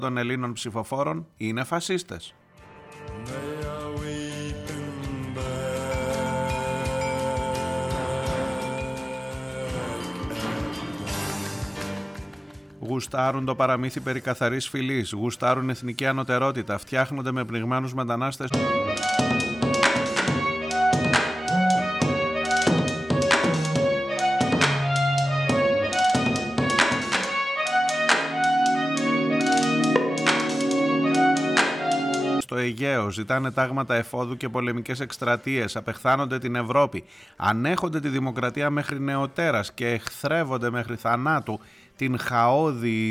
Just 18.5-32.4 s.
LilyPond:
<<
  \new Staff \with { instrumentName = "Violin section" } { \time 4/4 \key ees \minor \tempo 4 = 138 <des'' des'''>8. <ees'' ees'''>16 <ges'' ges'''>8 <ees'' ees'''>8 r8 <des'' des'''>4. | <des'' des'''>8. <ees'' ees'''>16 <ges'' ges'''>8 <ees'' ees'''>4 <ges'' ges'''>4 <ees'' ees'''>8 | <des'' des'''>8. <ees'' ees'''>16 <ges'' ges'''>8 <ees'' ees'''>8 r8 <des'' des'''>4. | <des'' des'''>8. <ees'' ees'''>16 <ges'' ges'''>8 <ees'' ees'''>4 <f'' f'''>4 <ees'' ees'''>8 |
<des'' des'''>8. <ees'' ees'''>16 <ges'' ges'''>8 <ees'' ees'''>8 r8 <des'' des'''>4. | <des'' des'''>8. <ees'' ees'''>16 <ges'' ges'''>8 <ees'' ees'''>4 <ges'' ges'''>4 <ees'' ees'''>8 | <des'' des'''>8. <ees'' ees'''>16 <ges'' ges'''>8 <ees'' ees'''>8 r8 <des'' des'''>4. | <des'' des'''>8. <ees'' ees'''>16 <ges'' ges'''>8 <ees'' ees'''>4 <f'' f'''>4 <ees'' ees'''>8 | }
  \new Staff \with { instrumentName = "Ambient pad" } { \time 4/4 \key ees \minor << { r1 | r1 | r1 | r1 |
r1 | <ees bes ges'>1~ | <ees bes ges'>1 | <des aes'>1 | } \\ { r1 | r1 | r1 | r1 |
r1 | des'1~ | des'1~ | des'1 | } >> }
  \new Staff \with { instrumentName = "808-style bass" } { \clef bass \time 4/4 \key ees \minor des,8 aes,16 des,16 r8 des,16 des,8 ees,16 des,8. des,8 ces,16 | ees,4. ees,16 ees,4 ges8~ ges32 ees,8~ ees,32 | ees,4. ees16 ees,8. ees,8. ees8. | des,4. des,16 des2~ des16 |
des,8 aes,16 des,16 r8 des,16 des,8 ees,16 des,8. des,8 ces,16 | r1 | r1 | r1 | }
  \new DrumStaff \with { instrumentName = "Drums" } \drummode { \time 4/4 <hh bd>4 hh32 hh32 hh32 hh32 <hh bd>16 bd16 hh8 bd16 hh16 hc16 <hh bd>16 hho16 <hc hh>16 | <hh bd>4 hh8 <hh bd>16 bd16 <hc hh>8. hh16 r16 hh8. | <hh bd>4 hh32 hh32 hh32 hh32 <hh bd>16 bd16 hh8 bd16 hh16 hc16 <hh bd>16 hho16 hh16 | <hh bd>4 hh8 <hh bd>16 bd16 <hc hh>8. hh16 r16 hh8. |
<hh bd>4 hh32 hh32 hh32 hh32 <hh bd>16 bd16 hh8 bd16 hh16 hc16 <hh bd>16 hho16 <hc hh>16 | hh4 hh8 hh8 <hc hh>8. hh16 r16 hh8. | hh4 hh32 hh32 hh32 hh32 hh8 hh16 ss8 hh16 hc16 hh16 hho16 hh16 | hh4 hh8 hh8 <hc hh>8. hh16 r16 hh8. | }
>>